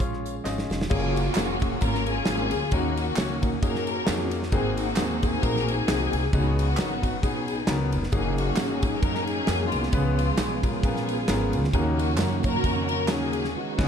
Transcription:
Already playing: tonewheel organ F3 G#3 C#4 G#4, tenor saxophone F4
0.00 upright bass A#1, grand piano C#4 F4 G#4 C#5, kick, closed hi-hat, tambourine
0.13 cross-stick
0.26 closed hi-hat, tambourine
0.44 upright bass G#1, grand piano C#4 F4 G#4 D#5, snare, clap, tambourine
0.58 snare
0.70 upright bass F1, snare, tambourine
0.81 snare
0.90 upright bass F#1, grand piano F#3 A#3 C#4 F4 G#4, string section C#4 F4 G#4, kick, crash, tambourine
1.16 string section A#3 C#4 F#4, ride, tambourine
1.34 upright bass F1, grand piano A#3 C#4 F4 F#4 G#4, snare, clap, ride, tambourine
1.60 grand piano A#3 C#4 F4 F#4 G#4, kick, ride, tambourine
1.81 upright bass G#1, grand piano F#3 A#3 C#4 F4 A#4, string section C#4 F4 A#4, kick, ride, tambourine
1.94 snare
2.06 string section C#4 F4 G#4, ride, tambourine
2.26 upright bass G#1, grand piano F#3 A#3 C#4 F4 G#4, snare, clap, ride, tambourine
2.51 upright bass D2, ride, tambourine
2.71 upright bass D#2, grand piano D#3 A#3 C#4 D#4 F#4 A#4, string section A#3 C#4 F#4, kick, ride, tambourine
2.97 string section A#3 C#4 F#4, ride, tambourine
3.16 upright bass C#2, grand piano A#3 C#4 D#4 F#4 C#5, snare, clap, ride, tambourine
3.42 grand piano A#3 C#4 D#4 F#4 A#4, kick, ride, tambourine
3.62 upright bass F#2, grand piano A#3 C#4 D#4 F#4 G#4, string section C#4 F#4 A#4, kick, ride, tambourine
3.75 snare
3.87 ride, tambourine
4.06 upright bass F2, grand piano A#3 C#4 D#4 F#4 G#4, snare, clap, ride, tambourine
4.31 ride, tambourine
4.43 snare
4.52 upright bass G#1, grand piano G#2 A#3 C4 D#4 F#4 G#4, string section C4 D#4 G#4, kick, ride, tambourine
4.77 string section A#3 C4 F#4, ride, tambourine
4.96 upright bass D#2, grand piano A#3 C4 D#4 F#4 G#4, snare, clap, ride, tambourine
5.22 grand piano A#3 C4 D#4 F#4 G#4, string section G#4, kick, ride, tambourine
5.42 upright bass A#1, grand piano A#3 C4 D#4 F#4 G#4, string section D#4 F#4 A#4, kick, ride, tambourine
5.56 snare
5.68 string section C4 D#4 G#4, ride, tambourine
5.88 upright bass C2, grand piano A#3 C4 D#4 F#4 G#4, snare, clap, ride, tambourine
6.13 upright bass C2, ride, tambourine
6.33 upright bass C#2, grand piano C#3 B3 C#4 D#4 F#4 G#4, string section B3 D#4 F#4, kick, ride, tambourine
6.59 string section B3 D#4 F#4, ride, tambourine
6.77 grand piano B3 C#4 D#4 F#4 A#4, snare, clap, ride, tambourine
7.02 grand piano B3 C#4 D#4 F#4 B4, kick, ride, tambourine
7.23 upright bass B1, grand piano B3 C#4 D#4 F#4 G#4, string section B3 D#4 G#4, kick, ride, tambourine
7.48 ride, tambourine
7.67 upright bass C#2, grand piano B3 C#4 D#4 F#4 A#4, snare, clap, ride, tambourine
7.92 upright bass F1, ride, tambourine
8.03 snare
8.12 upright bass F#1, tonewheel organ F#3 A#3 C#4 D#4 G#4, grand piano A#3 C#4 D#4 F#4 G#4, string section C#4 D#4 G#4, kick, ride, tambourine
8.37 string section A#3 D#4 F#4, ride, tambourine
8.56 upright bass G#1, grand piano A#3 C#4 D#4 F#4 G#4, snare, clap, ride, tambourine
8.79 string section G#4, kick, ride, tambourine
8.83 grand piano A#3 C#4 D#4 F#4 G#4
9.00 upright bass F#2, grand piano A#3 D#4, string section C#4 D#4 A#4, kick, ride, tambourine
9.04 grand piano C#4 F#4 A#4
9.15 snare
9.25 string section C#4 D#4 G#4, ride, tambourine
9.47 upright bass F2, grand piano A#3 C#4 D#4 F#4 G#4, snare, clap, ride, tambourine
9.68 string section G#3 B3 F4, ride
9.73 upright bass C2, tambourine
9.83 snare
9.93 upright bass C#2, grand piano C#3 B3 C#4 F4 G#4 B4, tonewheel organ F3 G#3 B3 C#4 G#4, kick, ride, tambourine
10.15 string section G#3 B3 F4, ride
10.19 tambourine
10.37 upright bass B1, grand piano B3 C#4 F4 G#4 C#5, snare, clap, ride, tambourine
10.63 grand piano B3 C#4 F4 G#4 A#4, kick, ride, tambourine
10.80 upright bass A#1, string section B3 F4 G#4, kick, tambourine
10.84 grand piano B3 C#4 F4 G#4 A#4, ride
10.96 snare
11.09 ride, tambourine
11.28 upright bass G#1, grand piano B3 C#4 F4 G#4 A#4, snare, clap, ride, tambourine
11.53 upright bass D2, ride, tambourine
11.64 snare
11.73 upright bass D#2, tonewheel organ C#3 D#3 A#3 C#4 F4, grand piano D#3 A#3 C#4 D#4 F#4 A#4, string section C#4 G#4, kick, ride, tambourine
11.79 tonewheel organ F#4
11.96 string section A#3 C#4 F#4, ride, tambourine
12.17 upright bass F#2, grand piano A#3 C#4 D#4 F#4 A#4, snare, clap, ride, tambourine
12.43 grand piano A#3 C#4 D#4 F#4 C#5, string section C#4 F#4 A#4, kick, ride, tambourine
12.64 upright bass F2, grand piano A#3 C#4 D#4 F#4 A#4, kick, ride, tambourine
12.88 string section A#4, ride, tambourine
13.08 upright bass D#2, grand piano A#3 C#4 D#4 F#4 G#4, string section C#4 G#4, snare, clap, ride, tambourine
13.33 ride, tambourine
13.44 snare
13.55 tonewheel organ D#3 G#3 B3 C#4 F4, string section B3 D#4 F#4
13.61 tonewheel organ F#4
13.78 upright bass C#2, grand piano C#3 B3 C#4 D#4 F#4 G#4, kick, snare, crash

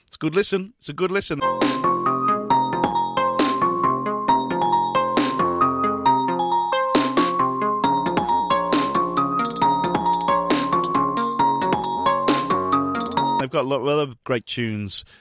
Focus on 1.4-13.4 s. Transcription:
Already playing: synth pluck C3 F3
1.40 808-style bass F1, synth pluck C5, synth bell C6
1.61 synth pluck C3, snare
1.73 808-style bass G#1
1.84 808-style bass F1, synth pluck F3, synth bell C#6
2.06 synth pluck C3, synth bell D#6
2.28 808-style bass D#1, synth pluck G#3
2.39 808-style bass F1
2.50 808-style bass F1, synth pluck C3, synth bell A#5
2.73 808-style bass F1, synth pluck F3
2.83 synth bell G#5, kick
2.95 synth bell A#5
3.17 808-style bass F1, synth pluck C5, synth bell C6
3.39 synth pluck C3, snare
3.61 808-style bass D#1, synth pluck F3, synth bell C#6
3.83 808-style bass F1, synth pluck C3, synth bell C6
4.06 synth pluck G#3
4.28 808-style bass F1, synth pluck C3, synth bell A#5
4.50 808-style bass F1, synth pluck F3
4.61 808-style bass F1, synth bell G#5
4.72 synth bell A#5
4.95 808-style bass F1, synth pluck C5, synth bell C6
5.17 synth pluck C3, snare
5.28 808-style bass G#1
5.39 808-style bass F2, synth pluck F3, synth bell C#6
5.61 synth pluck C3, synth bell D#6
5.84 synth pluck G#3
6.06 synth pluck C3, synth bell A#5
6.28 synth pluck F3
6.39 synth bell G#5
6.52 synth bell A#5
6.72 synth pluck C5, synth bell C6
6.95 synth pluck C3, snare
7.17 synth pluck F3, synth bell C#6, snare
7.39 synth pluck C3, synth bell C6
7.62 synth pluck G#3
7.84 808-style bass A#1, synth pluck C#3, synth bell A#5, closed hi-hat
8.06 808-style bass A#1, synth pluck F3, closed hi-hat
8.17 synth bell G#5, kick
8.28 808-style bass F2, synth bell A#5, closed hi-hat
8.39 808-style bass A#1
8.50 808-style bass A#1, synth pluck C#5, synth bell C6
8.73 synth pluck C#3, snare, closed hi-hat
8.84 808-style bass C#2
8.95 808-style bass A#1, synth pluck F3, synth bell C#6, closed hi-hat
9.17 synth pluck C#3, synth bell D#6, closed hi-hat
9.39 808-style bass G#1, synth pluck A#3, closed hi-hat
9.45 closed hi-hat
9.50 808-style bass A#1, closed hi-hat
9.56 closed hi-hat
9.62 808-style bass A#1, synth pluck C#3, synth bell A#5, closed hi-hat
9.84 808-style bass A#1, synth pluck F3, closed hi-hat
9.94 synth bell G#5, kick
10.06 synth bell A#5, closed hi-hat
10.13 closed hi-hat
10.21 closed hi-hat
10.28 808-style bass A#1, synth pluck C#5, synth bell C6
10.50 synth pluck C#3, snare, closed hi-hat
10.72 808-style bass G#1, synth pluck F3, synth bell C#6, closed hi-hat
10.84 closed hi-hat
10.95 808-style bass A#1, synth pluck C#3, synth bell C6, closed hi-hat
11.17 synth pluck A#3, open hi-hat
11.39 808-style bass F#1, synth pluck C#3, synth bell A#5, closed hi-hat
11.61 808-style bass F#1, synth pluck F#3, closed hi-hat
11.73 synth bell G#5, kick
11.84 synth bell A#5, closed hi-hat
11.95 808-style bass F#2
12.06 808-style bass F#1, synth pluck C#5, synth bell C6
12.28 synth pluck C#3, snare, closed hi-hat
12.39 808-style bass A#1
12.50 808-style bass F#2, synth pluck F#3, synth bell C#6, closed hi-hat
12.72 synth pluck C#3, synth bell D#6, closed hi-hat
12.95 808-style bass A#1, synth pluck A#3, closed hi-hat
13.00 closed hi-hat
13.06 808-style bass F#2, closed hi-hat
13.12 closed hi-hat
13.17 808-style bass F#1, synth pluck C#3, synth bell A#5, closed hi-hat

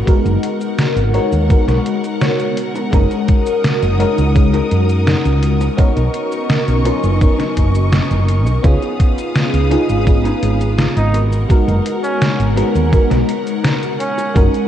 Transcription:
Already playing: clean electric guitar B3 F#4 A#4, string section A#4 F#5
0.06 fm electric piano G#3 B3 D#4 F#4 A#4, muted fretless electric bass stroke, kick, closed hi-hat, cabasa
0.25 fretless electric bass F#1, muted clean electric guitar stroke, closed hi-hat, cabasa
0.43 closed hi-hat
0.61 closed hi-hat, cabasa
0.79 snare, closed hi-hat, cabasa
0.96 fretless electric bass G#1, closed hi-hat, cabasa
1.13 fm electric piano G#3 B3 D#4 F#4 A#4, clean electric guitar B3 F#4 C#5, closed hi-hat
1.32 fretless electric bass D#2, closed hi-hat, cabasa
1.49 fm electric piano G#3 B3 D#4 F#4 A#4, kick, closed hi-hat, cabasa
1.68 fretless electric bass B1, clean electric guitar B3 F#4 A#4, snare, closed hi-hat, cabasa
1.86 closed hi-hat
2.04 closed hi-hat, cabasa
2.21 clean electric guitar B3 F#4 C#5, snare, closed hi-hat, cabasa
2.40 closed hi-hat, cabasa
2.57 closed hi-hat
2.75 muted clean electric guitar stroke, closed hi-hat, cabasa
2.91 fretless electric bass F#1, fm electric piano G#3 C#4 D#4 F#4 A#4, string section D#6, muted clean electric guitar stroke, kick, closed hi-hat, cabasa
3.11 muted clean electric guitar stroke, closed hi-hat, cabasa
3.28 kick, closed hi-hat
3.47 closed hi-hat, cabasa
3.64 snare, closed hi-hat, cabasa
3.82 fretless electric bass F#1, closed hi-hat, cabasa
3.99 fm electric piano G#3 C#4 D#4 F#4 A#4, clean electric guitar D#4 F#4 A#4, closed hi-hat
4.18 fretless electric bass C#2, closed hi-hat, cabasa
4.34 fm electric piano G#3 C#4 D#4 F#4 A#4, kick, closed hi-hat, cabasa
4.53 clean electric guitar D#4 F#4 A#4, closed hi-hat, cabasa
4.71 fretless electric bass F#2, closed hi-hat
4.89 closed hi-hat, cabasa
5.06 clean electric guitar D#4 F#4 A#4, snare, closed hi-hat, cabasa
5.25 fretless electric bass C#2, closed hi-hat, cabasa
5.42 closed hi-hat
5.61 muted clean electric guitar stroke, closed hi-hat, cabasa
5.77 fm electric piano B3 C#4 D#4 F#4 A#4, string section D#5 C#6, muted clean electric guitar stroke, muted fretless electric bass stroke, kick, closed hi-hat, cabasa
5.96 fretless electric bass B1, muted clean electric guitar stroke, closed hi-hat, cabasa
6.14 closed hi-hat
6.32 closed hi-hat, cabasa
6.50 snare, closed hi-hat, cabasa
6.68 fretless electric bass B1, closed hi-hat, cabasa
6.85 fm electric piano F#3 B3 C#4 D#4 A#4, clean electric guitar C#4 D#4 F4, closed hi-hat
7.04 fretless electric bass F#1, closed hi-hat, cabasa
7.20 fm electric piano F#3 B3 C#4 D#4 A#4, kick, closed hi-hat, cabasa
7.39 clean electric guitar C#4 D#4 A#4, snare, closed hi-hat, cabasa
7.57 fretless electric bass F#1, kick, closed hi-hat
7.75 closed hi-hat, cabasa
7.92 clean electric guitar C#4 D#4 F#4, snare, closed hi-hat, cabasa
8.11 fretless electric bass F#1, closed hi-hat, cabasa
8.29 closed hi-hat
8.46 fretless electric bass B1, muted clean electric guitar stroke, closed hi-hat, cabasa
8.63 fretless electric bass C#2, fm electric piano B3 C#4 D#4 F4 G#4, string section B4 F5 D#6, muted clean electric guitar stroke, kick, closed hi-hat, cabasa
8.82 muted clean electric guitar stroke, closed hi-hat, cabasa
9.00 kick, closed hi-hat
9.18 closed hi-hat, cabasa
9.36 snare, closed hi-hat, cabasa
9.54 fretless electric bass C#2, closed hi-hat, cabasa
9.71 fm electric piano B3 C#4 D#4 F4 G#4, clean electric guitar D#4 F4 B4, closed hi-hat
9.90 fretless electric bass G#1, closed hi-hat, cabasa
10.06 fm electric piano B3 C#4 D#4 F4 G#4, kick, closed hi-hat, cabasa
10.25 clean electric guitar D#4 F4 G#4, closed hi-hat, cabasa
10.43 fretless electric bass G#1, closed hi-hat
10.61 closed hi-hat, cabasa
10.78 clean electric guitar D#4 F4 G#4, snare, closed hi-hat, cabasa
10.97 fretless electric bass G#1, flugelhorn D#4, closed hi-hat, cabasa
11.14 clean electric guitar B3 F#4 A#4, string section A#4 F#5, closed hi-hat
11.33 closed hi-hat, cabasa
11.49 fm electric piano G#3 B3 D#4 F#4 A#4, muted fretless electric bass stroke, kick, closed hi-hat, cabasa
11.68 fretless electric bass F#1, muted clean electric guitar stroke, closed hi-hat, cabasa
11.86 closed hi-hat
12.04 flugelhorn C#4, closed hi-hat, cabasa
12.22 snare, closed hi-hat, cabasa
12.39 fretless electric bass G#1, closed hi-hat, cabasa
12.56 fm electric piano G#3 B3 D#4 F#4 A#4, clean electric guitar B3 F#4 A#4, closed hi-hat
12.75 fretless electric bass D#2, closed hi-hat, cabasa
12.91 fm electric piano G#3 B3 D#4 F#4 A#4, kick, closed hi-hat, cabasa
13.10 fretless electric bass B1, clean electric guitar B3 F#4 A#4, snare, closed hi-hat, cabasa
13.29 closed hi-hat
13.47 closed hi-hat, cabasa
13.64 clean electric guitar B3 F#4 A#4, snare, closed hi-hat, cabasa
13.83 closed hi-hat, cabasa
14.00 flugelhorn C#4, closed hi-hat
14.18 muted clean electric guitar stroke, closed hi-hat, cabasa
14.34 fretless electric bass F#1, fm electric piano G#3 C#4 D#4 F#4 A#4, string section A#4 D#6, muted clean electric guitar stroke, kick, closed hi-hat, cabasa
14.53 muted clean electric guitar stroke, closed hi-hat, cabasa

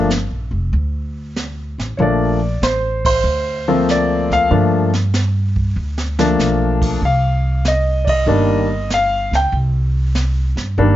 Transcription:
Already playing: upright bass G1
0.10 snare, hi-hat pedal
0.31 upright bass A#1
0.51 upright bass F1
0.73 upright bass D2, brush sweep, kick
1.36 snare, hi-hat pedal
1.78 upright bass A1, snare
1.97 upright bass A#1, grand piano F3 A3 A#3 D4 C#5, brush sweep, kick
2.02 grand piano D5
2.62 upright bass A1, grand piano C5, snare, hi-hat pedal
3.05 grand piano C5, kick, ride
3.24 upright bass D2, brush sweep
3.68 grand piano F3 A3 A#3 C4
3.89 grand piano D5, snare, hi-hat pedal
4.31 grand piano F5, kick, snare
4.51 upright bass G2, grand piano F3 A3 A#3 D4, brush sweep, kick
4.94 snare
5.14 snare, hi-hat pedal
5.56 kick
5.76 upright bass D2
5.98 snare
6.19 grand piano F3 A3 A#3 D4, snare
6.39 upright bass B1, snare, hi-hat pedal
6.82 kick, crash
7.02 upright bass C2, grand piano F5, brush sweep, kick
7.65 grand piano D#5, snare, hi-hat pedal
8.05 grand piano D5, kick, ride
8.09 grand piano D#5
8.26 upright bass G1, grand piano D#3 G3 A#3 D4, brush sweep
8.90 grand piano F5, snare, hi-hat pedal
9.31 upright bass C#2, snare
9.35 grand piano G5
9.52 upright bass C2, brush sweep, kick
10.15 snare, hi-hat pedal
10.56 upright bass G2, snare
10.78 upright bass G1, grand piano D#3 G3 A#3 D4, brush sweep, kick

